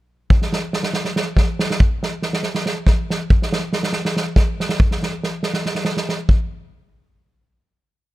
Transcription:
0.30 kick
0.42 snare
0.53 snare
0.73 snare
0.83 snare
0.93 snare
1.05 snare
1.16 snare
1.37 kick, snare
1.59 snare
1.70 snare
1.80 kick
2.03 snare
2.22 snare
2.33 snare
2.43 snare
2.55 snare
2.66 snare
2.86 kick, snare
3.10 snare
3.30 kick
3.42 snare
3.52 snare
3.72 snare
3.83 snare
3.93 snare
4.05 snare
4.16 snare
4.36 kick, snare
4.60 snare
4.69 snare
4.80 kick
4.91 snare
5.03 snare
5.23 snare
5.43 snare
5.54 snare
5.66 snare
5.75 snare
5.85 snare
5.97 snare
6.09 snare
6.29 kick

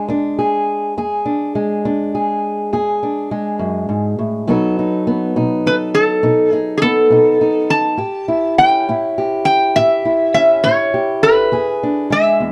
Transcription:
Already playing: G#3 G#4
0.08 E2 D4
0.39 G#4
0.98 E2 G#4
1.26 D4
1.55 G#3
1.85 E2 D4
2.15 G#4
2.73 E2 G#4
3.03 D4
3.31 G#3
3.59 F#2
3.89 G#2
4.19 A2
4.47 B2 F#3 B3 D#4 A4
4.79 D#4
5.07 B3
5.36 B2 D#4
5.66 A4 B4
5.95 A4
6.23 B2 D#4
6.52 D#4 G#4
6.77 G#4
6.82 B3 A4
7.10 B2 D#4
7.41 D#4
7.70 A5
7.97 A2 G4
8.28 E4
8.58 C#4 G5
8.89 A2 E4
9.18 G4
9.45 G5
9.76 A2 G4 E5
10.05 E4
10.34 C#4 E5
10.64 A2 E4 C#5
10.94 G4
11.23 B4
11.52 E2 G#4
11.83 D4
12.10 G#3 E5
12.40 E2

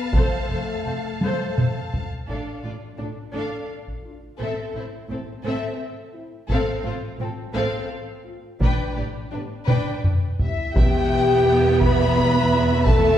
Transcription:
Already playing: B3 B4 F5 A5
0.13 F1 F2 A3 A4 C5, taiko
0.50 F1 F2 A4 C5
0.85 F1 F2 A4 C5
1.21 F1 F2 A4 C5, taiko high
1.58 F1 F2 A4 C5, taiko mid
1.94 taiko low
2.28 A1 A2 D4 A4 F5, taiko
2.63 A1 A2 D4 F4 D5
2.98 A1 A2 D4 F4 A4
3.33 A1 A2 D4 A4 F5
3.88 taiko
4.03 D4 F4
4.38 A1 A2 C4 A4 E5
4.73 A1 A2 C4 E4 C5
5.08 A1 A2 C4 E4 A4
5.43 A1 A2 C4 A4 E5
6.13 C4 E4
6.48 A1 A2 C4 A4 F5, taiko
6.84 A1 A2 C4 F4
6.88 C5
7.18 A1 A2 C4 F4 A4
7.54 A1 A2 C4 A4 F5
8.25 C4 F4
8.60 A1 A2 D4 B4 G5, taiko
8.96 A1 A2 D4 G4 D5
9.31 A1 A2 B3 D4 G4 B4
9.66 A1 A2 D4 B4 G5, taiko mid
10.04 taiko low-mid
10.39 B3 E4 G4 E5, taiko low
10.74 E1 E2 B3 G4 E5 G5, taiko
11.81 B4 B5, taiko
12.85 A3 A4 A5, taiko

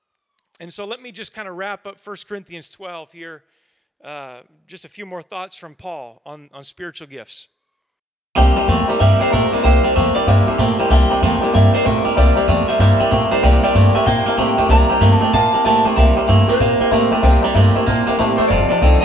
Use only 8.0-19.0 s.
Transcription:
8.36 C2 C3 G3 A#3 E4 G4 C5 E5 G5
8.56 C3 G3 A#3 E4 G4 C5 E5 A5, muted upright bass stroke
8.67 E2 C3 G3 A3 A#3 E4 G4 C5 E5 G5
8.87 C3 G3 A#3 E4 G4 C5 E5 A#5, muted upright bass stroke
8.99 G2 C3 G3 A#3 E4 G4 C5 E5 G5
9.19 C3 G3 A#3 E4 G4 C5 E5 G5, muted upright bass stroke
9.30 A#2 C3 G3 A3 A#3 E4 G4 A#4 C5 E5 A#5
9.51 C3 G3 A#3 E4 G4 C5 E5 A#5, muted upright bass stroke
9.63 C2 C3 G3 A#3 E4 G4 C5 E5 G5
9.84 C3 G3 E4 G4 C5 E5 G5
9.95 E2 C3 G3 A3 A#3 E4 G4 C5 E5 G5
10.15 C3 G3 A#3 E4 G4 C5 D5 E5 G5, muted upright bass stroke
10.27 G2 C3 G3 A#3 E4 G4 C5 E5 G5
10.47 C3 G3 A#3 E4 G4 C5 E5 A5, muted upright bass stroke
10.58 A#2 C3 G3 A3 A#3 E4 G4 C5 E5 G5
10.78 C3 G3 A#3 E4 G4 C5 E5 G5, muted upright bass stroke
10.90 C2 C3 G3 A#3 E4 G4 C5 E5 G5 A5
11.09 C3 G3 A#3 E4 G4 C5 E5 A#5
11.21 E2 C3 G3 A3 A#3 E4 C5 E5 G5
11.25 G4
11.40 C3 G3 A#3 E4 G4 C5 E5 G5, muted upright bass stroke
11.52 G2 C3 G3 A#3 E4 G4 C5 E5 G5
11.73 C3 G3 A#3 E4 G4 C5 E5 G5
11.83 A#2 C3 G3 A3 A#3 A#4 C5 E5 G5
11.88 E4 G4
12.04 C3 G3 A#3 E4 G4 C5 E5 G5, muted upright bass stroke
12.15 C2 C3 G3 A#3 E4 G4 C5 D5 E5 G5
12.35 C3 G3 E4 G4 C5 E5 A#5, muted upright bass stroke
12.39 A#3
12.48 E2 C3 G3 A3 A#3 E4 G4 C5 E5 G5
12.68 C3 G3 A#3 E4 G4 C5 E5 G5, muted upright bass stroke
12.79 G2 C3 G3 A#3 E4 G4 C5 E5 A#5
12.99 C3 G3 A#3 E4 G4 C5 E5 G5, muted upright bass stroke
13.11 A#2 C3 G3 A3 A#3 E4 G4 C5 E5 G5
13.31 C3 G3 A#3 E4 G4 C5 E5 A#5, muted upright bass stroke
13.43 C2 C3 G3 A#3 E4 G4 C5 D5 E5 G5
13.63 C3 G3 A#3 E4 G4 C5 D5 E5 G5, muted upright bass stroke
13.74 G2 C3 G3 A3 A#3 E4 G4 C5 E5 G5
13.95 C3 A3 A#3 E4 G4 C5 E5 G5, muted upright bass stroke
14.06 A#2 C3 G3 A#3 E4 G4 C5 E5 G5
14.26 C3 A#3 E4 G4 C5 E5 A5, muted upright bass stroke
14.37 A2 C3 G3 A3 A#3 E4 G4 C5 E5 G5
14.57 F2 C3 A3 A#3 E4 G4 C5 E5 G5
14.69 C2 C3 G3 A#3 E4 G4 C5 E5 A5 A#5
14.89 C3 G3 A#3 E4 G4 C5 E5 G5
15.01 G2 C3 G3 A3 A#3 E4 G4 C5 E5 G5
15.13 A5
15.21 C3 A3 A#3 E4 G4 C5 E5 G5
15.33 A#2 C3 G3 A#3 E4 G4 C5 E5 G5 A5
15.53 C3 A#3 E4 G4 C5 E5 G5, muted upright bass stroke
15.64 A2 C3 G3 A3 A#3 E4 G4 C5 E5 G5 A5
15.84 F2 C3 A3 A#3 E4 G4 C5 E5 G5
15.96 C2 C3 G3 A#3 E4 G4 C5 E5 G5
16.15 C3 G3 A#3 E4 G4 C5 E5 G5, muted upright bass stroke
16.27 G2 C3 G3 A3 A#3 E4 G4 C5 E5 G5
16.48 C3 A3 A#3 E4 G4 C5 E5 A#5, muted upright bass stroke
16.59 A#2 C3 G3 A#3 E4 G4 C5 E5 G5
16.80 C3 A#3 E4 G4 C5 E5 G5, muted upright bass stroke
16.91 A2 C3 G3 A3 A#3 E4 G4 C5 E5 A5
17.11 F2 C3 A3 A#3 E4 G4 C5 E5 G5
17.22 C2 C3 G3 A#3 E4 G4 C5 E5 G5
17.42 C3 G3 A#3 E4 G4 C5 E5 A#5, muted upright bass stroke
17.54 G2 C3 G3 A3 A#3 E4 G4 C5 E5 A#5
17.74 C3 A3 A#3 E4 G4 C5 E5 A5, muted upright bass stroke
17.86 A#2 C3 G3 A#3 E4 G4 C5 E5 A5
18.06 C3 A#3 E4 G4 C5 E5 G5, muted upright bass stroke
18.18 A2 C3 G3 A3 A#3 E4 G4 C5 E5 A5
18.38 E2 C3 A3 A#3 E4 G4 C5 E5 A5
18.48 F1 F2 C3 F3 C4 D#4 A4 C5 D5 F5 A5
18.69 F2 C3 C4 D#4 A4 C5 D5 F5 A5, muted upright bass stroke
18.81 C2 F2 D3 F3 C4 D#4 A4 C5 F5 G5
19.01 A4 C5 D#5

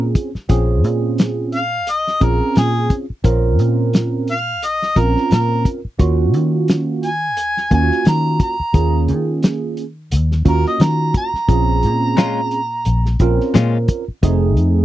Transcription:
Already playing: A#2 C4 C#4 F4 G#4 A#4
0.15 kick, closed hi-hat
0.35 muted fingered electric bass stroke, snare
0.49 A#1 C4 C#4 F4 G#4, kick, closed hi-hat
0.84 A#2, closed hi-hat
1.18 snare, closed hi-hat
1.52 F5, closed hi-hat
1.87 A#1 D#5, closed hi-hat
2.07 snare
2.20 A#1 C4 C#4 F4 G#4 A#4, kick, closed hi-hat
2.56 A#2 G#4, snare, closed hi-hat
2.90 kick, closed hi-hat
3.10 muted fingered electric bass stroke
3.24 A#1 C4 C#4 F4 A#4, kick, closed hi-hat
3.59 A#2, closed hi-hat
3.93 snare, closed hi-hat
4.28 F5, closed hi-hat
4.62 A#1 D#5, closed hi-hat
4.82 snare
4.96 A#1 C4 C#4 F4 A#4, kick, closed hi-hat
5.17 snare
5.31 A#2 A#4, snare, closed hi-hat
5.65 kick, closed hi-hat
5.85 muted fingered electric bass stroke
5.99 D#2 A#3 C#4 F4 F#4, kick, closed hi-hat
6.34 D#3, closed hi-hat
6.68 snare, closed hi-hat
7.03 G#5, closed hi-hat
7.37 D#2, closed hi-hat
7.57 snare
7.71 D#2 A#3 C#4 F4 F#4 G#5, kick, closed hi-hat
7.92 snare
8.05 D#3 A#5, snare, closed hi-hat
8.40 A#5, kick, closed hi-hat
8.60 muted fingered electric bass stroke
8.73 D#2 A#3 C#4 F4 G#4, kick, closed hi-hat
9.08 D#3, closed hi-hat
9.43 snare, closed hi-hat
9.77 closed hi-hat
10.11 D#2, closed hi-hat
10.31 snare
10.45 D#2 A#3 C#4 F4 F#4, kick, closed hi-hat
10.49 A#4
10.66 D#5, snare
10.80 D#3 A#5, snare, closed hi-hat
11.14 A#5, kick, closed hi-hat
11.34 muted fingered electric bass stroke, snare
11.48 A#1 C4 C#4 F4 G#4, kick, closed hi-hat
11.83 A#2, closed hi-hat
12.17 A#2 G#3 C#4 F4, snare, closed hi-hat
12.51 closed hi-hat
12.85 A#1, closed hi-hat
13.06 snare
13.19 A#1 C4 C#4 F4 A#4, kick, closed hi-hat
13.40 snare
13.54 A#2 G#3 C#4 F4, snare, closed hi-hat
13.88 kick, closed hi-hat
14.08 muted fingered electric bass stroke
14.23 F1 A3 C4 D#4 G#4, kick, closed hi-hat
14.57 F2, closed hi-hat

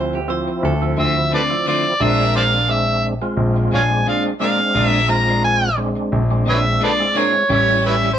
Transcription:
Already playing: D2 F3 C4 E4 C5
0.13 G4, muted clean electric guitar stroke
0.28 F3 C4 E4 C5, muted clean electric guitar stroke
0.48 muted clean electric guitar stroke
0.63 D2 A4
0.82 F3 C4 E4, muted clean electric guitar stroke
0.97 D2 D3 A3 C4 F4 E5
1.16 muted clean electric guitar stroke
1.31 D3 A3 C4 F4 A4 B4 D5
1.50 F3 C4 E4
1.65 D3 A3 C4 D4 F4 C5 D5
1.84 muted clean electric guitar stroke
2.00 A#1 A#2 G#3 C4 D4 F4 G#4 A#4 E5
2.34 C5 D5 F5, muted clean electric guitar stroke
2.52 G#3 D4 F4
2.68 G#3 C4 D4 E5, muted clean electric guitar stroke
2.87 muted clean electric guitar stroke
3.02 muted clean electric guitar stroke
3.21 G#3 C4 F4, muted clean electric guitar stroke
3.37 A#1
3.56 muted clean electric guitar stroke
3.71 A#1 A#2 G#3 D4 F4 C#5 F5 G#5
3.90 G#3 C4 D4, muted clean electric guitar stroke
4.06 A#2 G#3 D4 F4 F5
4.40 A#2 G#3 C4 D4 F4 G#4 A#4 F5
4.59 muted clean electric guitar stroke
4.74 A#1 A#2 G#3 D4 F4 G#4 A#4
4.87 E5
5.08 G#3 C4 F4 A#5, muted clean electric guitar stroke
5.27 G#3 D4 F4
5.43 G#5, muted clean electric guitar stroke
5.61 muted clean electric guitar stroke
5.77 G#3 C4 D4, muted clean electric guitar stroke
5.96 muted clean electric guitar stroke
6.12 A#1
6.31 G#3 C4 D4, muted clean electric guitar stroke
6.45 A#1 A#2 G#3 D4 F4
6.49 B4 C#5 E5
6.64 muted clean electric guitar stroke
6.80 A#2 G#3 D4 F4
6.84 A4 B4 D5
7.00 G#3 C4 E4
7.14 A#2 G#3 D4 F4 G#4 A#4 C#5
7.34 muted clean electric guitar stroke
7.48 A1 A2 G3 C#4 E4 G4 A4 C#5
7.83 B4 C#5 E5, muted clean electric guitar stroke
8.02 G3 C#4 E4
8.13 C5

